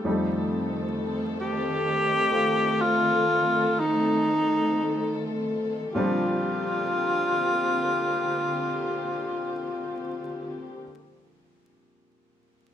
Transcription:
Already playing: upright piano A4
0.04 upright piano F2 F3 G3 A3 D#4, string section D#3 A3 C4 F4 A4
1.41 tenor saxophone G4
2.31 upright piano A3 C4 F4
2.81 tenor saxophone F4
3.80 tenor saxophone D#4
5.95 upright piano A#2 F3 G3 C4 D4, string section D3 A#3 C4 F4 G4, tenor saxophone F4

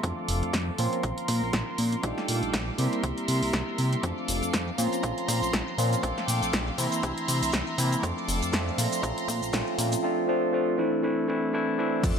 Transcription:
0.03 analog synth bass F2, tine electric piano F3 A3 C4 D4 F4, violin section A4 F5 D6, kick, closed hi-hat
0.18 maracas
0.28 analog synth bass F1, open hi-hat
0.43 analog synth bass F2, closed hi-hat, maracas
0.53 analog synth bass F2, kick, snare, closed hi-hat
0.68 maracas
0.78 analog synth bass A#2, tine electric piano F3 A#3 C4 C#4 F4, violin section A#4 C6, open hi-hat
0.93 closed hi-hat, maracas
1.03 analog synth bass A#1, kick, closed hi-hat
1.17 closed hi-hat, maracas
1.28 analog synth bass A#2, kick, open hi-hat
1.43 analog synth bass A#1, maracas
1.53 analog synth bass A#1, kick, snare, closed hi-hat
1.68 maracas
1.78 analog synth bass A#2, open hi-hat
1.92 closed hi-hat, maracas
2.03 analog synth bass A#1, tine electric piano G3 A3 D4 D#4 F4, violin section A4 F5 G5 D6, kick, closed hi-hat, maracas
2.18 snare, maracas
2.28 analog synth bass A#2, open hi-hat
2.43 analog synth bass A#1, closed hi-hat, maracas
2.54 analog synth bass A#1, kick, snare, closed hi-hat
2.68 maracas
2.78 analog synth bass C3, tine electric piano G3 A#3 C4 E4 G4, violin section A#4 E5 C6, open hi-hat
2.93 closed hi-hat, maracas
3.03 analog synth bass C2, kick, closed hi-hat, maracas
3.17 closed hi-hat, maracas
3.28 analog synth bass C3, open hi-hat
3.43 analog synth bass C2, open hi-hat, maracas
3.53 analog synth bass C2, kick, snare, closed hi-hat
3.68 maracas
3.78 analog synth bass C3, open hi-hat
3.92 closed hi-hat, maracas
4.03 analog synth bass F2, tine electric piano F3 A3 C4 D4 F4, violin section A4 F5 D6, kick, closed hi-hat, maracas, shaker
4.18 maracas
4.28 analog synth bass F1, open hi-hat, shaker
4.42 analog synth bass F2, closed hi-hat, maracas, shaker
4.53 analog synth bass F2, kick, snare, closed hi-hat, shaker
4.68 maracas
4.78 analog synth bass A#2, tine electric piano F3 A#3 C4 C#4 F4, violin section A#5 C6, open hi-hat, shaker
4.92 closed hi-hat, maracas, shaker
5.03 analog synth bass A#1, tine electric piano F3 A3 C4 C#4 F4, kick, closed hi-hat, maracas, shaker
5.18 closed hi-hat, maracas
5.28 analog synth bass A#2, kick, open hi-hat, shaker
5.42 analog synth bass A#1, maracas, shaker
5.53 analog synth bass A#1, kick, snare, closed hi-hat, maracas, shaker
5.68 maracas
5.78 analog synth bass A#2, tine electric piano F3 A#3 C4 C#4 F4, open hi-hat, shaker
5.93 closed hi-hat, maracas, shaker
6.03 analog synth bass A#1, tine electric piano F3 A3 C4 D4 F4, violin section A4 F5 G5 D6, kick, closed hi-hat, maracas, shaker
6.18 snare, maracas
6.28 analog synth bass A#2, open hi-hat, shaker
6.42 analog synth bass A#1, closed hi-hat, maracas, shaker
6.53 analog synth bass A#1, kick, snare, closed hi-hat, maracas, shaker
6.67 maracas
6.78 analog synth bass C3, tine electric piano E3 A#3 C4 E4, violin section E5 A#5 C6, open hi-hat, shaker
6.92 closed hi-hat, maracas, shaker
7.03 analog synth bass C2, tine electric piano E3 A3 C4 D4 E4, kick, closed hi-hat, maracas, shaker
7.17 closed hi-hat, maracas
7.28 analog synth bass C3, open hi-hat, shaker
7.42 analog synth bass C2, open hi-hat, maracas, shaker
7.52 analog synth bass C2, kick, snare, closed hi-hat, maracas, shaker
7.67 maracas
7.77 analog synth bass C3, tine electric piano E3 A#3 C4 E4, open hi-hat, shaker
7.92 closed hi-hat, maracas, shaker
8.02 analog synth bass F2, tine electric piano F3 A3 C4 D4, violin section A4 F5 D6, kick, closed hi-hat, maracas, shaker
8.18 maracas
8.28 analog synth bass F1, open hi-hat, shaker
8.42 analog synth bass F2, closed hi-hat, maracas, shaker
8.52 analog synth bass F2, tine electric piano F3 A3 C4 D4 F4, kick, snare, closed hi-hat, maracas, shaker
8.68 maracas
8.78 analog synth bass A#2, violin section A#5 C6, open hi-hat, shaker
8.92 closed hi-hat, maracas, shaker
9.02 analog synth bass A#1, tine electric piano F3 A3 C4 C#4 F4, kick, closed hi-hat, maracas, shaker
9.18 closed hi-hat, maracas
9.28 analog synth bass A#2, kick, open hi-hat, shaker
9.42 analog synth bass A#1, maracas, shaker
9.52 analog synth bass A#1, tine electric piano F3 A3 C4 C#4 F4, kick, snare, closed hi-hat, maracas, shaker
9.67 maracas
9.78 analog synth bass A#2, open hi-hat, shaker
9.92 closed hi-hat, maracas, shaker
10.03 tine electric piano F3 A3 C4 D4 F4
10.28 tine electric piano F3 A3 C4 D4 F4
10.53 tine electric piano F3 A3 C4 D4 F4
10.78 tine electric piano E3 A3 C4 D4 E4
11.03 tine electric piano E3 A3 C4 D4 E4
11.28 tine electric piano E3 A3 C4 D4 E4
11.53 tine electric piano E3 A3 C4 D4 E4
11.78 tine electric piano E3 A3 C4 D4 E4
12.03 analog synth bass F2, tine electric piano F3, violin section A4 F5 D6, kick, closed hi-hat, crash, maracas, shaker

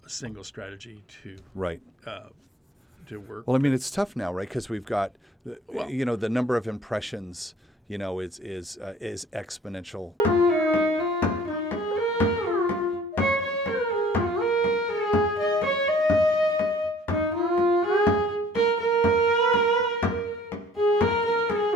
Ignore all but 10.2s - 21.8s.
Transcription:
10.25 xiao F4, horsehead fiddle F4, frame drum
10.50 xiao D#4, horsehead fiddle D#4
10.74 frame drum
10.98 xiao F4, horsehead fiddle F4, frame drum
11.22 frame drum
11.47 horsehead fiddle D#4, xiao D#4, frame drum
11.71 xiao G#4, horsehead fiddle G#4, frame drum
11.91 xiao C#5
11.96 horsehead fiddle A#4, xiao A#4, frame drum
12.20 frame drum
12.45 xiao F4, horsehead fiddle F4
12.69 frame drum
12.93 frame drum
13.12 xiao D#5
13.17 xiao C#5, horsehead fiddle C#5, frame drum
13.42 horsehead fiddle C#5, frame drum
13.66 xiao A#4, horsehead fiddle A#4, frame drum
13.90 horsehead fiddle G#4, frame drum
14.15 horsehead fiddle F4, xiao F4, frame drum
14.40 xiao A#4, horsehead fiddle A#4
14.64 frame drum
14.88 xiao G#4, horsehead fiddle G#4, frame drum
15.13 frame drum
15.38 horsehead fiddle D#5, frame drum
15.62 xiao C#5, horsehead fiddle C#5, frame drum
15.86 horsehead fiddle D#5, xiao D#5, frame drum
16.10 frame drum
16.59 frame drum
16.84 frame drum
17.08 xiao D#4, horsehead fiddle D#4, frame drum
17.33 xiao F4, horsehead fiddle F4, frame drum
17.58 frame drum
17.82 xiao G#4, horsehead fiddle G#4, frame drum
18.07 frame drum
18.55 horsehead fiddle A#4, xiao A#4, frame drum
18.80 horsehead fiddle A#4, xiao A#4, frame drum
19.04 frame drum
19.28 frame drum
19.39 horsehead fiddle B4
19.54 horsehead fiddle A#4, frame drum
19.73 horsehead fiddle B4
19.79 frame drum
19.89 horsehead fiddle A#4
20.03 frame drum
20.52 frame drum
20.76 horsehead fiddle G#4, xiao G#4, frame drum
21.00 xiao A#4, horsehead fiddle A#4, frame drum
21.25 xiao A#4, horsehead fiddle A#4
21.37 frame drum
21.49 horsehead fiddle G#4, xiao G#4, frame drum

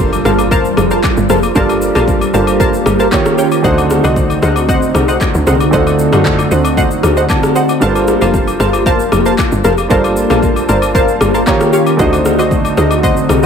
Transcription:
Already playing: log drum bass F1, grand piano G3 D4 F4 A4 A#4 C5, analog synth pad G3 A#3 F4, synth stab A#4 C5 F5 A5, impact
0.13 high agogo, shaker
0.25 log drum bass G1, synth stab A#4 C5 F5 A5, cross-stick, shaker
0.39 high agogo, shaker
0.51 synth stab A#4 C5 F5 A5, kick, shaker
0.65 shaker
0.77 log drum bass F1, cross-stick, high agogo, shaker
0.91 synth stab A#4 C5 F5 A5, shaker
1.04 kick, clap, high agogo, shaker
1.17 log drum bass G1, shaker
1.29 log drum bass F1, synth stab A#4 C5 F5 A5, cross-stick, shaker
1.43 high agogo, shaker
1.55 log drum bass G1, grand piano G3 D4 F4 A4 A#4 D5, analog synth pad G4, synth stab A#4 C5 F5 A5, kick, shaker
1.69 high agogo, shaker
1.82 shaker
1.95 log drum bass A#1, synth stab A#4 C5 F5 A5, cross-stick, high agogo, shaker
2.08 kick, shaker
2.21 high agogo, shaker
2.33 log drum bass G1, grand piano G3 D4 F4 A4 A#4 C5, synth stab A#4 C5 F5 A5, shaker
2.47 high agogo, shaker
2.60 synth stab A#4 C5 F5 A5, kick, shaker
2.74 shaker
2.86 log drum bass G1, cross-stick, high agogo, shaker
2.99 synth stab A#4 C5 F5 A5, shaker
3.11 grand piano D#3 A#3 F4 G4 C#5, analog synth pad D#3 C#4 F4, kick, clap, high agogo, shaker
3.26 cross-stick, shaker
3.38 synth stab C#5 F5 G5, shaker
3.52 high agogo, shaker
3.62 log drum bass D2, grand piano D3 A3 D#4 F#4, analog synth pad D3 C4 D#4 F#4, synth stab C5 D#5 F#5, kick, shaker
3.67 grand piano C5
3.78 high agogo, shaker
3.90 cross-stick, shaker
4.04 log drum bass C2, synth stab C5 D#5 F#5, high agogo, shaker
4.16 kick, shaker
4.30 high agogo, shaker
4.42 log drum bass D2, synth stab C5 D#5 F#5, cross-stick, shaker
4.56 high agogo, shaker
4.69 synth stab C5 D#5 F#5, kick, shaker
4.82 shaker
4.94 log drum bass C2, cross-stick, high agogo, shaker
5.08 synth stab C5 D#5 F#5, shaker
5.21 kick, clap, high agogo, shaker
5.35 log drum bass D2, shaker
5.47 log drum bass C2, synth stab C5 D#5 F#5, cross-stick, shaker
5.60 high agogo, shaker
5.71 log drum bass D2, grand piano D3 A3 D#4 F4, synth stab C5 D#5 F#5, kick, shaker
5.75 grand piano A4
5.80 grand piano F#4
5.87 high agogo, shaker
5.99 shaker
6.12 log drum bass F#2, synth stab C5 D#5 F#5, cross-stick, high agogo, shaker
6.25 kick, clap, shaker
6.39 high agogo, shaker
6.51 log drum bass D2, synth stab C5 D#5 F#5, shaker
6.65 high agogo, shaker
6.77 synth stab C5 D#5 F#5, kick, shaker
6.91 shaker
7.03 log drum bass D2, cross-stick, high agogo, shaker
7.17 synth stab C5 D#5 F#5, shaker
7.30 grand piano A5, kick, clap, high agogo, shaker
7.43 cross-stick, shaker
7.56 synth stab C5 D#5 F#5, grand piano F#5, shaker
7.69 high agogo, shaker
7.80 log drum bass G1, grand piano G3 D4 F4 A4 A#4, analog synth pad A#3 F4 G4, synth stab A#4 C5 F5 A5, shaker
7.84 grand piano B4
7.90 grand piano C5
7.96 high agogo, shaker
8.08 cross-stick, shaker
8.21 log drum bass F1, synth stab A#4 C5 F5 A5, high agogo, shaker
8.34 kick, shaker
8.48 high agogo, shaker
8.60 log drum bass G1, synth stab A#4 C5 F5 A5, cross-stick, shaker
8.73 high agogo, shaker
8.86 synth stab A#4 C5 F5 A5, kick, shaker
9.00 shaker
9.12 log drum bass F1, cross-stick, high agogo, shaker
9.26 synth stab A#4 C5 F5 A5, shaker
9.38 kick, clap, high agogo, shaker
9.52 log drum bass G1, shaker
9.64 log drum bass F1, synth stab A#4 C5 F5 A5, cross-stick, shaker
9.78 high agogo, shaker
9.89 log drum bass G1, grand piano G3 D4 F4 A4 A#4, synth stab A#4 C5 F5 A5, analog synth pad A5, kick, shaker
9.93 grand piano C5
10.04 high agogo, shaker
10.17 shaker
10.30 log drum bass A#1, synth stab A#4 C5 F5 A5, cross-stick, high agogo, shaker
10.43 kick, shaker
10.56 high agogo, shaker
10.69 log drum bass G1, synth stab A#4 C5 F5 A5, grand piano D5, shaker
10.82 high agogo, shaker
10.95 synth stab A#4 C5 F5 A5, grand piano F5, kick, shaker
11.08 shaker
11.21 log drum bass G1, cross-stick, high agogo, shaker
11.34 synth stab A#4 C5 F5 A5, shaker
11.46 grand piano D#3 A#3 F4 G4 C#5 A#5, analog synth pad D#3 C#4 G4, kick, clap, high agogo, shaker
11.61 cross-stick, shaker
11.73 synth stab G4 C#5 F5, shaker
11.87 high agogo, shaker
11.97 log drum bass D2, grand piano D3 A3 D#4 F#4, analog synth pad D3 C4 D#4 F#4, synth stab F#4 C5 D#5, kick, shaker
12.01 grand piano C5
12.13 high agogo, shaker
12.25 cross-stick, shaker
12.39 log drum bass C2, synth stab F#4 C5 D#5, high agogo, shaker
12.51 kick, shaker
12.65 high agogo, shaker
12.77 log drum bass D2, synth stab F#4 C5 D#5, cross-stick, shaker
12.91 high agogo, shaker
13.03 synth stab F#4 C5 D#5, kick, shaker
13.17 shaker
13.29 log drum bass C2, cross-stick, high agogo, shaker

